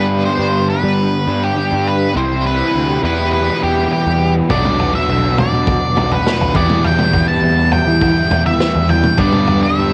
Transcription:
0.00 0.26 G2 loud
0.00 1.25 G2 medium
0.00 1.25 D3 medium
0.00 1.25 G3 medium
0.00 1.27 B3 loud
0.00 1.26 D4 medium
0.00 1.25 G4 loud
0.00 0.25 B4 medium
0.25 0.69 C5 medium
0.39 0.73 G2 medium
0.69 1.45 B4 loud
0.83 1.06 G3 medium
1.26 1.50 G2 medium
1.26 1.54 G2 medium
1.26 1.55 D3 medium
1.26 1.55 G3 medium
1.26 1.57 B3 medium
1.26 1.54 D4 medium
1.26 1.54 G4 medium
1.43 1.88 G4 medium
1.56 2.13 G2 medium
1.56 2.13 D3 medium
1.56 2.13 G3 medium
1.56 2.16 B3 medium
1.56 2.14 D4 medium
1.56 2.14 G4 medium
1.72 2.06 G2 medium
1.87 2.16 B4 medium
2.15 2.61 C2 loud
2.15 3.01 C3 medium
2.15 3.02 E3 medium
2.15 3.02 G3 medium
2.15 3.02 C4 loud
2.15 3.02 E4 medium
2.15 3.02 G4 loud
2.15 2.43 C5 medium
2.46 3.00 B4 medium
2.74 2.97 D2 medium
3.02 4.48 E2 medium
3.02 3.49 E2 medium
3.02 4.48 B2 medium
3.02 4.48 E3 medium
3.02 4.48 G3 loud
3.02 4.51 B3 medium
3.02 4.49 E4 medium
3.02 4.49 G4 medium
3.02 3.32 B4 medium
3.33 3.60 B4 medium
3.63 3.85 E2 medium
3.63 3.92 G4 medium
3.93 4.33 G4 medium
4.06 4.40 E2 medium
4.49 4.95 B1 loud
4.49 5.94 B2 medium
4.49 5.95 F#3 medium
4.49 5.96 B3 medium
4.49 5.96 D4 medium
4.49 5.94 F#4 medium
4.49 4.95 D5 medium
4.49 kick loud
4.49 floor tom medium
4.65 mid tom medium
4.80 floor tom medium
4.95 5.39 E5 medium
5.09 5.43 B1 medium
5.38 6.14 D5 loud
5.38 floor tom medium
5.38 mid tom medium
5.53 5.76 B2 medium
5.67 kick loud
5.67 floor tom medium
5.95 6.20 B1 medium
5.95 6.23 B2 medium
5.95 6.23 F#3 medium
5.95 6.25 B3 medium
5.95 6.25 D4 medium
5.95 6.24 F#4 medium
5.95 floor tom medium
5.95 mid tom medium
6.11 6.57 B4 medium
6.11 floor tom medium
6.24 6.53 B2 medium
6.24 6.53 F#3 medium
6.24 6.54 B3 medium
6.24 6.55 D4 medium
6.24 6.54 F#4 medium
6.24 snare medium
6.41 6.53 B1 medium
6.41 floor tom medium
6.53 7.99 E2 medium
6.53 7.23 E2 medium
6.53 7.99 B2 medium
6.53 8.01 E3 medium
6.53 8.01 G3 medium
6.53 9.20 B3 loud
6.53 8.02 E4 loud
6.53 8.02 G4 loud
6.53 6.86 D5 loud
6.53 kick loud
6.53 floor tom medium
6.70 mid tom medium
6.84 7.25 G5 loud
6.84 floor tom medium
6.99 mid tom medium
7.13 kick medium
7.13 floor tom medium
7.28 7.72 A5 medium
7.43 7.77 E2 medium
7.72 8.42 G5 loud
7.72 floor tom medium
7.87 8.10 E3 medium
8.00 8.29 E2 medium
8.00 8.29 B2 medium
8.00 8.30 E3 medium
8.00 8.30 G3 medium
8.00 8.30 E4 medium
8.00 8.29 G4 medium
8.00 kick loud
8.00 floor tom medium
8.29 8.54 E2 loud
8.29 8.88 E2 medium
8.29 8.88 B2 medium
8.29 9.18 E3 medium
8.29 9.18 G3 medium
8.29 9.19 E4 medium
8.29 9.19 G4 medium
8.29 floor tom medium
8.29 mid tom medium
8.46 8.91 E5 loud
8.46 floor tom medium
8.60 snare medium
8.74 9.10 E2 medium
8.74 floor tom medium
8.89 9.20 G5 loud
8.89 floor tom medium
9.04 mid tom medium
9.17 9.93 G2 medium
9.17 9.64 G2 loud
9.17 9.93 D3 medium
9.17 9.93 G3 medium
9.17 9.93 B3 medium
9.17 9.93 D4 medium
9.17 9.93 G4 medium
9.17 9.63 D5 loud
9.17 kick loud
9.17 floor tom medium
9.33 mid tom medium
9.47 floor tom medium
9.63 9.93 E5 medium
9.79 9.93 G2 medium

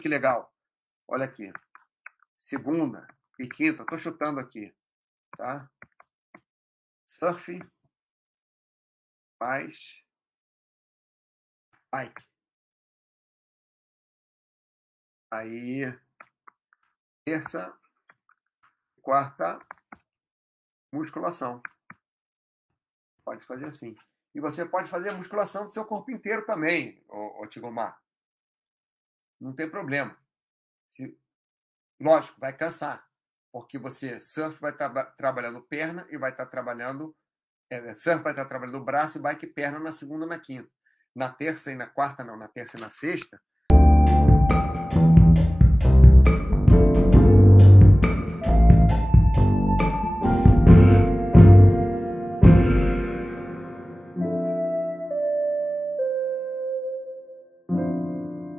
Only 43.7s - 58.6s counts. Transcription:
43.70 44.36 D2 loud
43.70 46.68 F3 medium
43.70 46.69 C4 medium
43.70 46.71 D4 medium
43.70 46.72 E4 medium
43.70 47.16 G4 medium
43.70 45.15 A4 medium
43.70 45.19 G5 loud
43.86 muted conga soft
44.07 closed hi-hat medium
44.07 high conga medium
44.28 kick medium
44.50 cross-stick loud
44.50 closed hi-hat medium
44.50 muted conga soft
44.50 high conga medium
44.75 cross-stick soft
44.90 closed hi-hat medium
44.90 high conga medium
44.90 low conga medium
44.96 45.32 E2 medium
45.17 kick medium
45.36 closed hi-hat medium
45.60 45.70 C2 soft
45.60 kick medium
45.60 muted conga soft
45.81 closed hi-hat medium
45.85 46.21 C2 medium
46.04 kick medium
46.25 46.37 G1 soft
46.25 cross-stick medium
46.25 closed hi-hat medium
46.50 46.68 G1 medium
46.50 high conga soft
46.68 47.07 F3 medium
46.68 47.08 C4 medium
46.68 47.09 D4 medium
46.68 47.09 E4 medium
46.68 kick medium
46.68 closed hi-hat medium
46.72 47.10 A4 medium
46.72 high conga medium
46.94 47.12 F#1 medium
46.94 cross-stick soft
46.94 closed hi-hat soft
47.12 47.89 G1 loud
47.12 48.66 G3 medium
47.12 48.66 A#3 medium
47.12 48.67 C4 medium
47.12 48.68 F4 medium
47.12 kick loud
47.12 closed hi-hat medium
47.12 low conga medium
47.17 47.22 G#4 medium
47.23 48.71 A4 medium
47.38 muted conga soft
47.59 closed hi-hat medium
47.59 high conga medium
47.81 kick medium
48.02 cross-stick loud
48.02 closed hi-hat medium
48.02 muted conga soft
48.02 high conga medium
48.28 cross-stick soft
48.28 muted conga soft
48.41 48.49 E5 medium
48.41 closed hi-hat medium
48.46 48.85 A1 medium
48.46 48.91 F5 medium
48.46 high conga medium
48.46 low conga medium
48.70 kick medium
48.70 closed hi-hat soft
48.89 50.25 A5 loud
48.89 closed hi-hat medium
48.89 muted conga soft
49.14 49.23 G1 soft
49.14 kick medium
49.34 49.73 G1 medium
49.34 closed hi-hat medium
49.79 cross-stick medium
49.79 closed hi-hat medium
50.03 high conga medium
50.21 50.34 E1 soft
50.21 50.60 G3 medium
50.21 50.61 A#3 medium
50.21 50.61 C4 medium
50.21 50.62 F4 medium
50.21 50.40 G5 loud
50.21 open hi-hat soft
50.21 high conga medium
50.25 50.62 A#4 medium
50.40 50.50 G5 medium
50.46 50.63 E1 medium
50.46 53.77 F5 medium
50.46 kick medium
50.46 cross-stick soft
50.46 closed hi-hat soft
50.66 50.98 G1 loud
50.66 50.97 G3 medium
50.66 50.97 A#3 medium
50.66 50.98 C4 loud
50.66 50.99 F4 medium
50.66 50.99 A4 medium
50.66 kick medium
50.66 snare medium
50.66 crash medium
51.33 51.65 G1 loud
51.33 51.63 G3 medium
51.33 51.64 A#3 medium
51.33 51.64 C4 medium
51.33 51.65 F4 loud
51.33 kick loud
51.33 snare loud
51.37 51.66 A4 medium
52.42 52.74 G1 loud
52.42 52.73 G3 medium
52.42 52.73 A#3 medium
52.42 52.74 C4 medium
52.42 52.75 F4 medium
52.42 kick medium
52.42 snare medium
52.42 crash medium
52.46 52.75 C5 medium
54.16 57.67 F3 soft
54.16 57.68 C4 soft
54.20 57.69 D4 soft
54.20 57.70 E4 soft
54.20 55.12 E5 loud
54.24 57.71 A4 soft
55.10 56.00 D5 medium
55.99 57.30 C5 medium
57.69 58.58 F3 medium
57.69 58.58 C4 soft
57.73 58.58 D4 medium
57.73 58.58 E4 medium
57.78 58.58 C5 medium

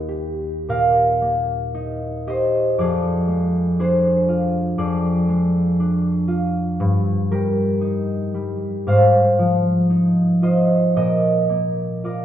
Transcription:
0.00 2.33 D#2 medium
0.00 1.20 A#3 soft
0.00 1.73 D#4 soft
0.00 0.68 A#4 medium
0.09 2.26 G4 soft
0.68 2.81 A#2 soft
0.68 2.82 A#4 medium
0.68 3.33 F5 medium
1.22 2.80 A#3 soft
1.74 2.80 D#4 soft
2.27 2.81 G4 soft
2.27 2.82 C5 soft
2.27 2.81 D#5 medium
2.78 4.77 F2 medium
2.78 3.79 G#4 medium
2.78 4.77 D5 medium
3.28 5.27 G#3 soft
3.79 5.79 D4 medium
3.79 4.78 G#4 medium
3.79 5.51 C5 medium
4.28 6.27 F4 soft
4.78 6.85 F2 medium
4.78 6.85 G#4 medium
4.78 6.85 D5 medium
5.29 6.85 G#3 medium
5.80 6.85 D4 medium
6.28 6.84 F4 soft
6.80 8.93 G2 medium
7.31 8.33 G3 soft
7.31 8.93 G4 medium
7.31 8.93 A#4 medium
7.81 9.89 D#4 medium
8.34 8.92 G3 soft
8.87 11.00 G#2 medium
8.87 10.42 C5 medium
8.87 12.24 F5 medium
9.39 12.24 F3 soft
9.90 11.00 D#4 soft
10.42 12.03 F4 soft
10.42 11.01 C5 medium
10.42 10.95 D#5 medium
10.96 12.24 A#2 medium
10.96 12.04 A#4 medium
10.96 12.24 D#5 medium
11.49 12.24 A#3 soft
12.04 12.24 F4 soft
12.04 12.24 A#4 soft
12.04 12.24 D5 soft

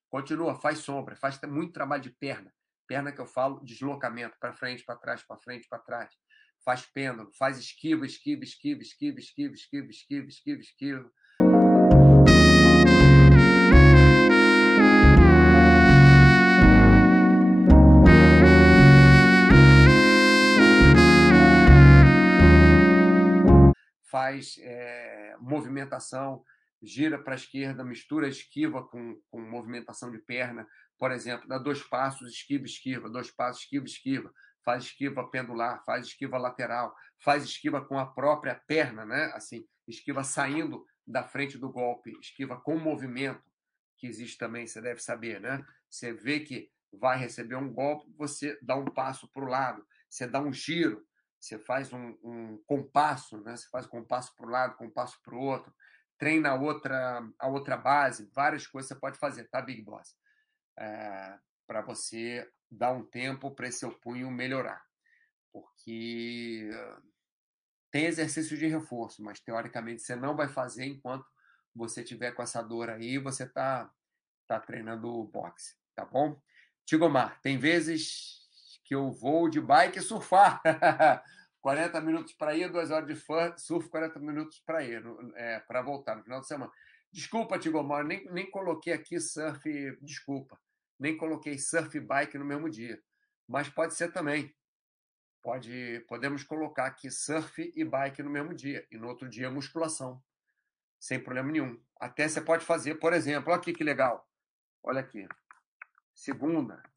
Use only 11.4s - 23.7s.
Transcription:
11.40 11.70 F#3 medium
11.40 11.71 A#3 medium
11.40 12.13 C4 medium
11.40 11.91 D#4 loud
11.40 11.51 F#4 medium
11.40 12.28 A#4 medium
11.40 11.53 C5 medium
11.53 11.75 G#4 medium
11.53 11.74 F5 medium
11.75 11.89 F#4 medium
11.75 11.89 D#5 medium
11.90 12.25 C#2 medium
11.90 12.11 D#4 medium
11.90 12.11 C5 medium
12.12 12.47 C4 medium
12.12 12.46 G#4 medium
12.25 12.95 D#2 loud
12.25 12.54 F#3 medium
12.25 12.55 A#3 medium
12.25 12.56 C#4 medium
12.25 12.81 D#5 loud
12.30 12.57 F4 medium
12.61 13.69 F#3 medium
12.61 13.69 A#3 medium
12.61 13.70 C#4 medium
12.66 13.71 F4 medium
12.85 13.27 C5 loud
13.00 13.33 C#2 loud
13.30 13.37 C5 medium
13.36 13.73 A#4 medium
13.69 14.06 C#2 loud
13.69 14.59 G#3 medium
13.69 14.60 C4 medium
13.69 14.61 D#4 medium
13.69 13.95 C#5 medium
13.74 14.62 F4 medium
13.94 14.29 C5 loud
14.30 14.82 A#4 medium
14.77 15.07 G#3 medium
14.77 15.08 C4 medium
14.77 15.09 D#4 medium
14.77 15.16 G#4 medium
14.82 15.09 G#4 medium
15.02 15.15 C#2 medium
15.13 15.84 D#2 loud
15.13 15.43 F#3 medium
15.13 15.44 A#3 medium
15.13 15.44 C#4 medium
15.17 15.45 F4 medium
15.17 17.65 F#4 medium
15.49 16.57 F#3 medium
15.49 16.58 A#3 medium
15.49 16.59 C#4 medium
15.54 16.60 F5 medium
15.89 16.22 C#2 loud
16.58 16.95 G#1 loud
16.58 17.49 F#3 medium
16.58 17.49 A#3 medium
16.58 17.50 C4 medium
16.63 17.51 D#4 medium
17.67 18.03 C#2 loud
17.67 17.96 F#3 medium
17.67 17.97 A#3 medium
17.67 17.98 C4 medium
17.71 17.99 D#4 loud
18.02 18.73 D#2 loud
18.02 18.32 F#3 medium
18.02 18.33 A#3 medium
18.02 18.34 C#4 medium
18.07 18.44 D#4 medium
18.07 18.34 F4 medium
18.38 19.46 F#3 medium
18.38 19.47 A#3 medium
18.38 19.48 C#4 medium
18.43 19.49 F#4 medium
18.43 19.52 F#4 loud
18.78 19.12 C#2 loud
19.49 19.84 C#2 loud
19.49 20.38 G#3 medium
19.49 20.39 C4 medium
19.49 20.40 D#4 medium
19.49 19.88 A#4 loud
19.53 20.41 F4 medium
19.87 20.61 C5 loud
20.56 20.85 G#3 medium
20.56 20.86 C4 medium
20.56 20.87 D#4 medium
20.56 20.94 A#4 medium
20.61 20.88 F4 medium
20.80 20.95 C#2 medium
20.93 21.63 D#2 loud
20.93 21.22 F#3 medium
20.93 21.23 A#3 medium
20.93 21.23 C#4 medium
20.93 21.32 G#4 loud
20.98 21.24 F4 medium
21.28 22.36 F#3 medium
21.28 22.37 A#3 medium
21.28 22.38 C#4 medium
21.28 21.69 F#4 medium
21.33 21.39 D#4 medium
21.40 22.42 F5 medium
21.67 22.01 C#2 loud
21.67 22.05 F4 medium
22.03 23.47 D#4 medium
22.38 22.73 D#2 loud
22.38 23.28 F#3 medium
22.38 23.28 G#3 medium
22.38 23.29 C#4 medium
22.43 23.30 F4 medium
23.44 23.73 C#2 medium
23.44 23.73 F#3 medium
23.44 23.73 G#3 medium
23.44 23.73 C#4 medium
23.49 23.73 F4 loud

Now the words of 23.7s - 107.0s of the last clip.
Faz é, movimentação, gira para a esquerda, mistura esquiva com, com movimentação de perna. Por exemplo, dá dois passos, esquiva, esquiva, dois passos, esquiva, esquiva. Faz esquiva pendular, faz esquiva lateral, faz esquiva com a própria perna, né? Assim, esquiva saindo da frente do golpe, esquiva com movimento que existe também, você deve saber, né? Você vê que vai receber um golpe, você dá um passo para o lado, você dá um giro, você faz um, um compasso, né? Você faz um compasso para o lado, compasso para o outro, treina a outra, a outra base, várias coisas você pode fazer, tá, Big Boss? É, para você dar um tempo para esse seu punho melhorar. Porque tem exercício de reforço, mas teoricamente você não vai fazer enquanto você tiver com essa dor aí, você tá, tá treinando boxe, tá bom? Tigomar, tem vezes que eu vou de bike surfar. 40 minutos para ir, 2 horas de surf, 40 minutos para ir, é, para voltar no final de semana. Desculpa, Tigomar, nem, nem coloquei aqui surf, desculpa, nem coloquei surf bike no mesmo dia. Mas pode ser também. Pode, podemos colocar aqui surf e bike no mesmo dia, e no outro dia musculação sem problema nenhum. Até você pode fazer, por exemplo, olha aqui que legal. Olha aqui. Segunda